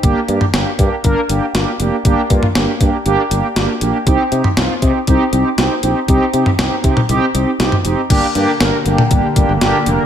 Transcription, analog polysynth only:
\new Staff \with { instrumentName = "Analog polysynth" } { \time 4/4 \key g \phrygian \tempo 4 = 119 <bes d' g'>8 <bes d' g'>8 <bes d' g'>8 <bes d' g'>8 <bes d' bes'>8 <bes d' g'>8 <bes d' g'>8 <bes d' g'>8 | <bes d' g'>8 <bes d' f'>8 <bes d' g'>8 <bes d' g'>8 <bes d' g'>8 <bes d' g'>8 <bes d' g'>8 <bes d' g'>8 | <c' ees' g'>8 <c' ees' g'>8 <c' ees' f'>8 <c' ees' g'>8 <c' ees' g'>8 <c' ees' g'>8 <c' ees' g'>8 <c' ees' g'>8 | <c' ees' g'>8 <c' ees' g'>8 <c' ees' g'>8 <c' ees' g'>8 <c' ees' g'>8 <c' ees' g'>8 <c' ees' g'>8 <c' ees' g'>8 |
<bes d' g'>8 <bes d' g'>8 <bes d' bes'>8 <bes d' g'>8 <bes d' g'>8 <bes d' g'>8 <bes d' g'>8 <bes d' bes'>8 | }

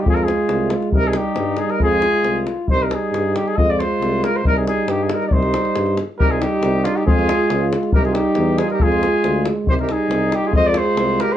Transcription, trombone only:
\new Staff \with { instrumentName = "Trombone" } { \time 2/4 \key c \minor \tempo 4 = 138 f'2 | ees'2 | f'4. r8 | ees'2 |
f'2 | ees'2 | ees'4. r8 | ees'2 |
f'2 | ees'2 | f'4. r8 | ees'2 |
f'2 | }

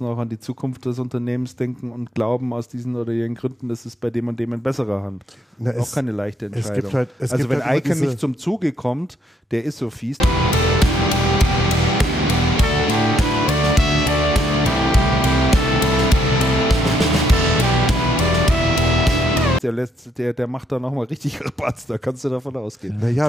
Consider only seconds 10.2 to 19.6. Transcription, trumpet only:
\new Staff \with { instrumentName = "Trumpet" } { \time 4/4 \key e \minor \tempo 4 = 102 b'8 a'8 g'2~ g'8 r8 | a'8 g'8 b'8 d''8 e''8 d''4 g'8~ | g'4 a'4 a'4. r8 | a'8 g'8 b'8 d''8 e''4. c''8 | }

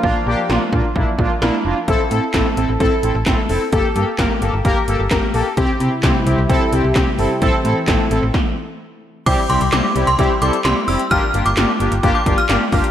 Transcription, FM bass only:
\new Staff \with { instrumentName = "FM bass" } { \clef bass \time 4/4 \key a \phrygian \tempo 4 = 130 bes,,16 r16 bes,,16 r16 bes,,16 r16 bes,16 r16 bes,,16 r16 bes,,16 r16 bes,,16 r16 f,,16 r16 | a,,16 r16 a,16 r16 a,,16 r16 a,,16 a,,16 a,,16 r16 a,,16 a,,16 a,,16 r16 f,,16 r16 | g,,16 r16 g,16 r16 g,,16 r16 g,,16 g,,16 g,,16 r16 g,,16 g,,16 g,,16 r16 bes,,16 r16 | c,16 r16 c16 r16 c,16 r16 c,16 c,16 c,16 r16 c,16 c,16 c,16 r16 g,,16 r16 |
a,,16 r16 a,16 r16 a,,16 r16 a,,16 a,,16 r2 | c,16 r16 c,16 c,16 c,16 r16 c,16 c,16 c,16 r16 c,16 r16 c,16 r16 f,,16 r16 | g,,16 r16 g,,16 g,,16 g,,16 r16 g,,16 g,,16 g,,16 r16 g,,16 r16 g,,16 r16 g,,16 r16 | }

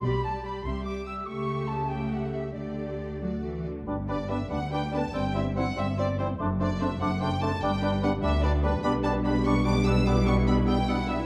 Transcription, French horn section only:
\new Staff \with { instrumentName = "French horn section" } { \time 6/8 \key g \major \tempo 4. = 97 << { r2. | r2. | r2. | r4 b16 r4 r16 b16 r16 |
r4 c'16 r4 r16 c'16 r16 | r4 c'16 r4 r16 c'16 r16 | r4 b16 r4 r16 b16 r16 | \key g \lydian d'2. |
e'2. | } \\ { r2. | r2. | r2. | r4 d16 r4 r16 d16 r16 |
r4 e16 r4 r16 e16 r16 | r4 a16 r4 r16 a16 r16 | r4 g16 r4 r16 g16 r16 | g2.~ |
g2. | } >> }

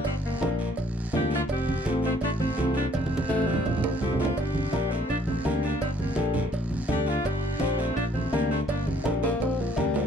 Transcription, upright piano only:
\new Staff \with { instrumentName = "Upright piano" } { \time 4/4 \key g \minor \tempo 4 = 167 r4 <bes d' bes'>8 r4. <bes d' f'>8 r8 | r4 <c' f' a'>8 r4. <c' f' a'>8 r8 | r4 <c' f' a'>8 r4. <c' f' a'>8 r8 | r4 <d' g' bes'>8 r4. <d' g' bes'>8 r8 |
r4 <d' g' a'>8 r4. <d' g' a'>8 r8 | r4 <d' g' c''>8 r4. <d' g' bes'>8 r8 | r4 <d' g' bes'>8 r4. <d' g' bes'>8 r8 | }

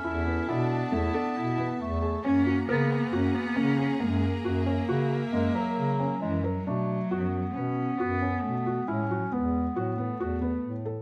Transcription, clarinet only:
\new Staff \with { instrumentName = "Clarinet" } { \time 5/4 \key fis \minor \tempo 4 = 136 cis'4 b2. a4 | ais1~ ais4~ | ais4. r8 gis8 fis4. gis8 fis8 | a4 b1 |
cis'4 b2.~ b8 r8 | }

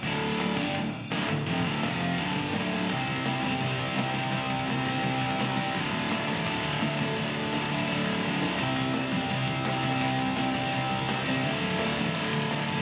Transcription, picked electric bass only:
\new Staff \with { instrumentName = "Picked electric bass" } { \clef bass \time 4/4 \key c \mixolydian \tempo 4 = 168 d,,4. g,,8 d,,8 r8 d,,8 d,,8 | f,,8 d,,8 f,,4 d,,8 g,,8 d,,4 | c,8 c,8 c,8 g,,8 c,8 c,8 c,8 c,8 | c,4 c,8 c,8 c,8 c,8 c,8 c,8 |
d,,8 d,,8 d,,8 a,,8 d,,8 d,,8 d,,8 d,,8 | d,,4 d,,8 d,,8 d,,8 d,,8 d,,8 d,,8 | c,8 c,8 c,8 g,,8 c,8 c,8 c,8 c,8 | c,4 c,8 c,8 c,8 c,8 c,8 c,8 |
d,,8 d,,8 d,,8 a,,8 d,,8 d,,8 d,,8 f,,8 | }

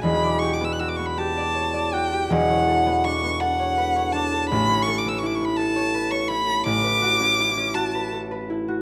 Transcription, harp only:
\new Staff \with { instrumentName = "Harp" } { \time 6/8 \key b \minor \tempo 4. = 54 <e,, e, fis' e''>16 d''16 g'16 b16 fis'16 b16 g'16 d''16 cis''16 d''16 fis'16 g'16 | <e,, e,>16 cis''16 a'16 b16 d'16 b16 a'16 cis''16 b'16 cis''16 d'16 a'16 | a,,16 cis''16 a'16 b16 e'16 b16 a'16 cis''16 b'16 cis''16 e'16 a'16 | a,,16 b'16 fis'16 cis'16 e'16 cis'16 fis'16 b'16 a'16 b'16 e'16 fis'16 | }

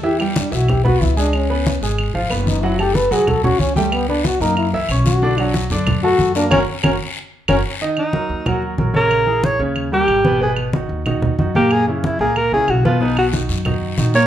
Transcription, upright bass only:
\new Staff \with { instrumentName = "Upright bass" } { \clef bass \time 4/4 \key fis \phrygian \tempo 4 = 185 e,4. b,,4. cis,4~ | cis,4. gis,,4 gis,,8 fis,,4~ | fis,,4. cis,4. cis,4~ | cis,4. fis,4 cis,8 b,,4~ |
b,,4. fis,4. fis,4 | fis,,8 r8 fis,,8 r4. fis,,8 r8 | \key ees \minor r4. ees,4. bes,,4~ | bes,,4. ees,4. aes,,4~ |
aes,,4. ees,4. ges,4~ | ges,4. des,4 des,8 ces,4~ | ces,4. fis,4. ais,,4 | }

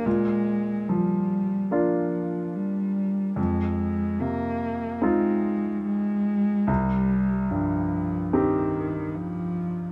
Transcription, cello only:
\new Staff \with { instrumentName = "Cello" } { \clef bass \time 4/4 \key bes \mixolydian \tempo 4 = 73 aes4 g4 f4 g4 | aes4 bes4 aes4 aes4 | g4 f4 ees4 f4 | }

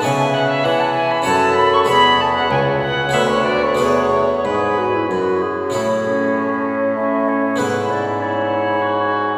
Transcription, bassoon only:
\new Staff \with { instrumentName = "Bassoon" } { \clef bass \time 3/4 \key a \major \tempo 4 = 97 cis4 e4 fis,4 | e,4 cis,4 d,4 | e,4 gis,8 r8 fis,4 | a,2. |
gis,2. | }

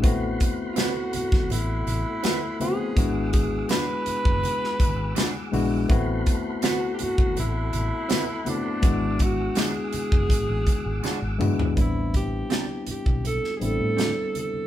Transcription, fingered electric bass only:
\new Staff \with { instrumentName = "Fingered electric bass" } { \clef bass \time 4/4 \key a \dorian \tempo 4 = 82 a,,8 r4 r16 g,,16 a,,8 a,,16 r4 r16 | gis,,4 r8. fis,,16 r8 gis,,8 r8 bes,,8 | a,,8 r4 r16 g,,16 a,,8 a,,16 r4 r16 | gis,,4 r8. fis,,16 gis,,16 a,,16 r16 gis,,16 r16 gis,,16 gis,8 |
a,,4 r8. b,,8 r16 a,,16 a,8 r8. | }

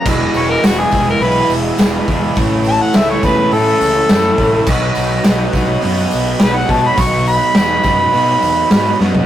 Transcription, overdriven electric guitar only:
\new Staff \with { instrumentName = "Overdriven electric guitar" } { \time 4/4 \key e \lydian \tempo 4 = 104 <e, b, e gis b e'>4 <e, b, e gis b e'>8 <e, b, e gis b e'>8 <e, b, e gis b e'>4 <e, b, e gis b e'>8 <e, b, e gis b e'>8 | <a, e a cis' e'>4 <a, e a cis' e'>8 <a, e a cis' e'>8 <a, e a cis' e'>4 <a, e a cis' e'>8 <a, e a cis' e'>8 | <b, fis b dis' fis'>4 <b, fis b dis' fis'>8 <b, fis b dis' fis'>8 <b, fis b dis' fis'>4 <b, fis b dis' fis'>8 <b, fis b dis' fis'>8 | <b, fis b dis' fis'>4 <b, fis b dis' fis'>8 <b, fis b dis' fis'>8 <b, fis b dis' fis'>4 <b, fis b dis' fis'>8 <b, fis b dis' fis'>8 | }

